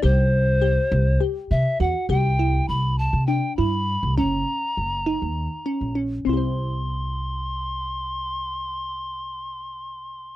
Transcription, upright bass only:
X:1
M:7/8
L:1/16
Q:1/4=101
K:Clyd
V:1 name="Upright bass" clef=bass
C,,6 C,,2 z2 C, z E,, z | C,,4 C,,3 C,2 z G,,3 C,, | F,,,2 z2 F,,,3 _E,,2 z2 ^A,,,3 | C,,12- C,,2- |
C,,12- C,,2 |]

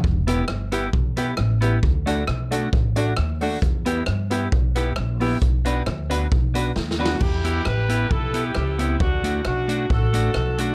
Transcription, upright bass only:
X:1
M:4/4
L:1/8
Q:1/4=134
K:Em
V:1 name="Upright bass" clef=bass
E,,,2 G,,,2 B,,,2 A,,,2 | D,,2 B,,,2 A,,,2 ^D,,2 | E,,2 G,,2 B,,,2 ^A,,,2 | B,,,2 D,,2 B,,,2 ^D,,2 |
E,,2 A,,,2 B,,,2 ^C,,2 | D,,2 B,,,2 A,,,2 B,,,2 |]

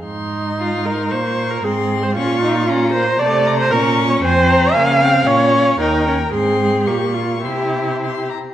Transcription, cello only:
X:1
M:2/4
L:1/8
Q:1/4=114
K:Ab
V:1 name="Cello" clef=bass
A,,4 | B,,2 A,,2 | B,,4 | C,2 B,,2 |
[K:Cphr] F,,2 D,2 | B,,2 E,,2 | A,,2 B,,2 | C,3 z |]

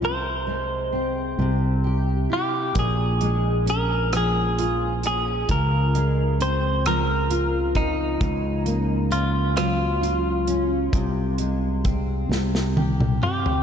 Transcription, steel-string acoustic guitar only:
X:1
M:6/8
L:1/8
Q:3/8=44
K:Bbdor
V:1 name="Steel-string acoustic guitar"
C, A, C C, G =E | B,, A, D F, F D | D, A, C F, F C | D, B, D _G, F D |
C, A, C C, G C |]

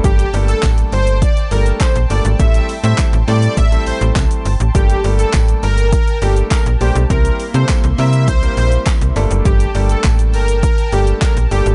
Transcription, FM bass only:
X:1
M:4/4
L:1/16
Q:1/4=102
K:Gdor
V:1 name="FM bass" clef=bass
G,,,2 G,,,2 A,,,2 G,,,3 z G,,,2 z B,,, G,,, _A,,, | A,,,2 z A,, z A,,, A,,2 A,,,2 A,,, A,,, C,, z G,,, A,,, | G,,,2 G,,,2 A,,,2 G,,,3 z G,,,2 z B,,, B,,, =B,,, | C,,2 z C, z C,, C,2 C,,2 B,,,2 z C,, G,,, ^F,,, |
G,,,2 G,,,2 A,,,2 G,,,3 z G,,,2 z B,,, G,,, _A,,, |]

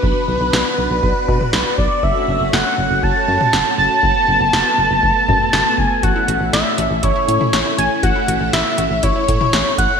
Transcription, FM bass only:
X:1
M:4/4
L:1/16
Q:1/4=120
K:F#m
V:1 name="FM bass" clef=bass
B,,, z B,,, B,,, B,,, z B,,, B,,, B,,, z B,, z B,,, z B,,, z | F,,, z F,,, F,,, F,,, z F,,, F,,, F,,, z F,, z F,,, z F,,, z | F,,, z F,,, F,,, F,,, z F,,, F,,, F,,, z F,, z F,,, z F,,, z | A,,, z A,,, A,,, A,,, z A,,, A,,, A,,, z A,, z A,,, z A,,, z |
A,,, z A,,, A,,, A,,, z A,,, A,,, A,,, z A,, z A,,, z A,,, z |]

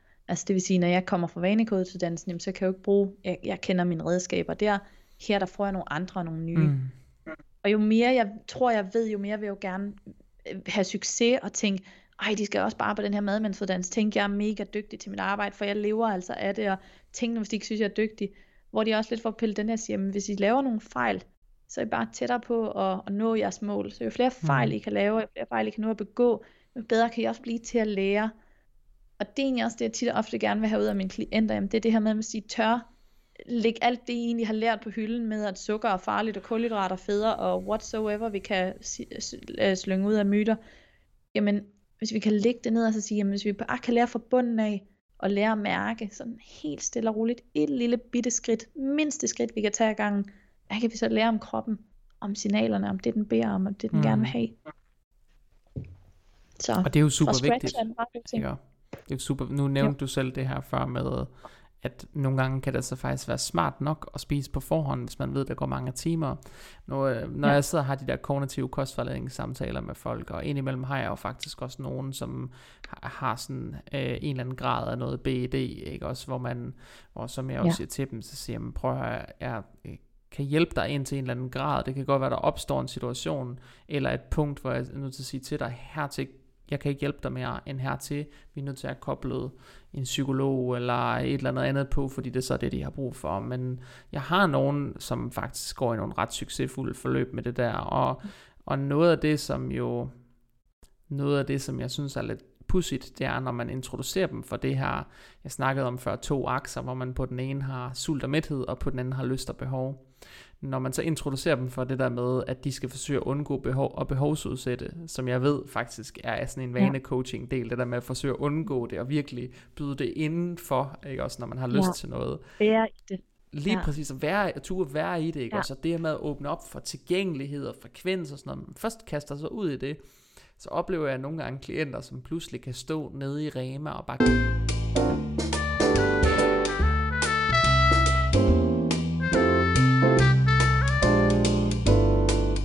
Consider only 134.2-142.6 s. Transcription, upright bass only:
X:1
M:4/4
L:1/8
Q:"Swing" 1/4=142
K:Gmix
V:1 name="Upright bass" clef=bass
A,,,4 D,,3 D,, | G,,,4 D,,3 B,,, | C,,3 G,, E,,4 | F,,2 C,2 C,,4 |
_B,,,4 G,,,4 |]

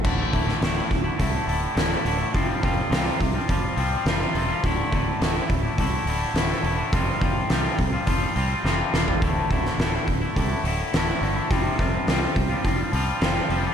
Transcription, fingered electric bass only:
X:1
M:4/4
L:1/8
Q:1/4=105
K:Dm
V:1 name="Fingered electric bass" clef=bass
D,,, D,,, D,,, D,,, C,, D,,, D,,, D,,, | F,,, F,,, C,, C,, F,,, C,, F,,, E,,, | D,,, D,,, D,,, D,,, C,, D,,, D,,, E,,, | F,,, F,,, C,, C,, F,,, C,, F,,, E,,, |
D,,, D,,, D,,, D,,, C,, D,,, D,,, G,,, | F,,, F,,, C,, C,, F,,, C,, F,,, F,,, |]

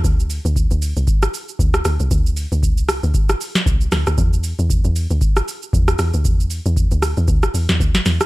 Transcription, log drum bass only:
X:1
M:4/4
L:1/16
Q:"Swing 16ths" 1/4=116
K:C
V:1 name="Log drum bass" clef=bass
D,,3 D,,2 D,,2 C,, z4 D,,2 D,, C,, | D,,3 D,,2 C,,2 D,, z4 C,,2 D,, D,, | E,,3 E,,2 E,,2 D,, z4 E,,2 E,, D,, | E,,3 E,,2 D,,2 E,, D,, z E,, E,, D,, z E,, z |]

